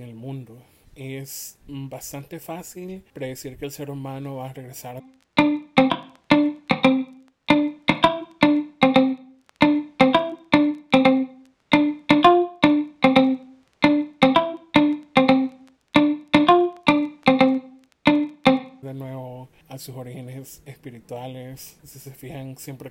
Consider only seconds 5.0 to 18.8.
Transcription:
5.38 5.54 D4 medium
5.78 5.86 C4 medium
5.92 muted clean electric guitar stroke medium
6.31 6.47 D4 medium
6.71 muted clean electric guitar stroke medium
6.84 7.00 C4 medium
7.50 7.66 D4 medium
7.89 muted clean electric guitar stroke medium
8.04 8.19 E4 medium
8.43 8.58 D4 medium
8.83 8.90 C4 medium
8.96 9.11 C4 medium
9.62 9.78 D4 medium
10.01 10.09 C4 loud
10.15 10.30 E4 medium
10.53 10.69 D4 medium
10.94 11.01 C4 medium
11.05 11.21 C4 medium
11.73 11.89 D4 medium
12.10 12.19 D4 medium
12.24 12.40 F4 medium
12.64 12.80 D4 medium
13.04 13.12 C4 medium
13.16 13.32 C4 medium
13.84 14.00 D4 medium
14.23 14.31 C4 loud
14.36 14.52 E4 medium
14.76 14.91 D4 medium
15.17 15.24 C4 medium
15.29 15.45 C4 medium
15.96 16.11 D4 medium
16.34 16.43 D4 loud
16.49 16.64 F4 medium
16.88 17.04 D4 medium
17.28 17.35 C4 medium
17.41 17.56 C4 medium
18.07 18.23 D4 medium
18.47 18.54 C4 medium

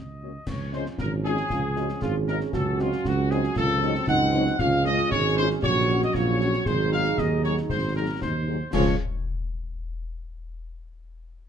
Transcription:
0.00 0.38 C#2 soft
0.00 0.43 D#5 medium
0.21 0.31 A#3 soft
0.21 0.31 C#4 soft
0.21 0.31 F#4 soft
0.21 0.31 C#5 soft
0.46 0.85 C#2 medium
0.46 2.49 F3 medium
0.46 3.53 C#4 medium
0.46 0.73 C#5 medium
0.46 concert bass drum medium
0.46 snare medium
0.46 crash medium
0.73 0.82 G#3 medium
0.73 0.82 C#4 medium
0.73 0.82 F4 medium
0.73 0.85 C5 medium
0.73 snare medium
0.86 snare medium
0.98 1.42 G#1 medium
0.98 1.47 C#4 medium
0.98 1.10 A#4 loud
0.98 concert bass drum medium
0.98 snare medium
1.24 1.34 G#3 medium
1.24 1.34 C#4 medium
1.24 1.34 F4 medium
1.24 1.98 G#4 loud
1.24 snare medium
1.37 snare soft
1.50 1.93 C#2 medium
1.50 1.62 F4 medium
1.50 concert bass drum medium
1.50 snare medium
1.76 1.86 G#3 medium
1.76 1.86 C#4 medium
1.76 1.85 F4 medium
1.76 1.88 F#4 medium
1.76 snare medium
1.89 snare medium
2.02 2.45 G#1 medium
2.02 2.13 F4 loud
2.02 2.50 G#4 loud
2.02 concert bass drum medium
2.02 snare medium
2.27 2.37 G#3 medium
2.27 2.37 C#4 medium
2.27 2.37 F4 medium
2.27 2.40 A#4 loud
2.27 snare medium
2.41 snare medium
2.53 2.96 C#2 medium
2.53 4.56 F#3 medium
2.53 3.58 F#4 loud
2.53 2.78 A4 medium
2.53 concert bass drum medium
2.53 snare medium
2.79 2.89 F#3 medium
2.79 2.89 C4 medium
2.79 2.89 D#4 medium
2.79 3.06 F4 loud
2.79 snare medium
2.92 snare medium
3.05 3.48 C#2 medium
3.05 3.32 F#4 loud
3.05 concert bass drum medium
3.05 snare medium
3.30 3.40 F#3 medium
3.30 3.40 C4 medium
3.30 3.40 D#4 medium
3.30 3.57 G#4 loud
3.30 snare medium
3.44 snare medium
3.56 4.00 C#2 medium
3.56 4.60 C4 medium
3.56 3.82 F4 medium
3.56 4.05 A4 loud
3.56 concert bass drum medium
3.56 snare medium
3.82 3.92 F#3 medium
3.82 3.92 C4 medium
3.82 3.92 D#4 medium
3.82 3.95 D#4 medium
3.82 snare medium
3.95 snare medium
4.07 4.52 C#2 medium
4.07 4.56 D#4 loud
4.07 4.56 F#5 loud
4.07 concert bass drum medium
4.07 snare medium
4.34 4.44 F#3 medium
4.34 4.44 C4 medium
4.34 4.44 D#4 medium
4.34 snare medium
4.47 snare medium
4.59 5.03 C#2 loud
4.59 5.60 G#3 medium
4.59 6.63 C#4 medium
4.59 5.13 F4 loud
4.59 4.86 F5 loud
4.59 concert bass drum medium
4.59 snare medium
4.59 crash soft
4.85 4.95 G#3 medium
4.85 4.95 C#4 medium
4.85 4.95 F4 medium
4.85 5.10 D#5 loud
4.85 snare medium
4.98 snare medium
5.11 5.55 G#1 medium
5.11 5.65 G#4 loud
5.11 5.36 C#5 loud
5.11 concert bass drum medium
5.11 snare medium
5.37 5.47 G#3 medium
5.37 5.47 C#4 medium
5.37 5.47 F4 medium
5.37 5.49 C5 loud
5.37 snare medium
5.50 snare medium
5.63 6.07 A#1 medium
5.63 6.65 F#3 medium
5.63 6.16 F#4 loud
5.63 5.99 C#5 loud
5.63 concert bass drum medium
5.63 snare medium
5.89 5.99 F#3 medium
5.89 5.99 C#4 medium
5.89 5.99 F#4 medium
5.89 snare medium
6.02 6.15 D#5 loud
6.02 snare medium
6.13 6.58 A#1 loud
6.13 6.42 F4 loud
6.13 6.66 C#5 loud
6.13 concert bass drum medium
6.13 snare medium
6.40 6.51 F#3 medium
6.40 6.51 C#4 medium
6.40 6.68 F#4 medium
6.40 6.51 F#4 medium
6.40 snare medium
6.53 snare medium
6.66 7.10 G#1 medium
6.66 8.44 F#3 medium
6.66 8.44 D#4 medium
6.66 7.94 G#4 loud
6.66 6.92 C5 loud
6.66 concert bass drum medium
6.66 snare medium
6.92 7.02 F#3 medium
6.92 7.02 D#4 medium
6.92 7.02 G#4 medium
6.92 7.16 F5 loud
6.92 snare medium
7.05 snare medium
7.18 7.62 D#2 medium
7.18 7.44 D#5 loud
7.18 concert bass drum medium
7.18 snare medium
7.44 7.54 F#3 medium
7.44 7.54 D#4 medium
7.44 7.54 G#4 medium
7.44 7.56 C#5 loud
7.44 snare medium
7.57 snare medium
7.70 8.14 G#1 medium
7.70 7.94 C5 loud
7.70 concert bass drum medium
7.70 snare medium
7.95 8.05 F#3 medium
7.95 8.05 D#4 medium
7.95 8.05 G#4 medium
7.95 8.20 A#4 medium
8.21 8.61 D#2 medium
8.21 8.46 D#4 medium
8.21 8.70 C5 medium
8.21 concert bass drum medium
8.21 snare medium
8.47 8.57 F#3 medium
8.47 8.57 D#4 medium
8.47 8.57 G#4 medium
8.72 8.95 C#2 medium
8.72 8.95 F3 medium
8.72 8.95 G#3 medium
8.72 8.95 C#4 medium
8.72 8.94 F4 medium
8.72 8.95 G#4 medium
8.72 8.95 C#5 loud
8.72 concert bass drum loud
8.72 snare loud
8.72 crash medium

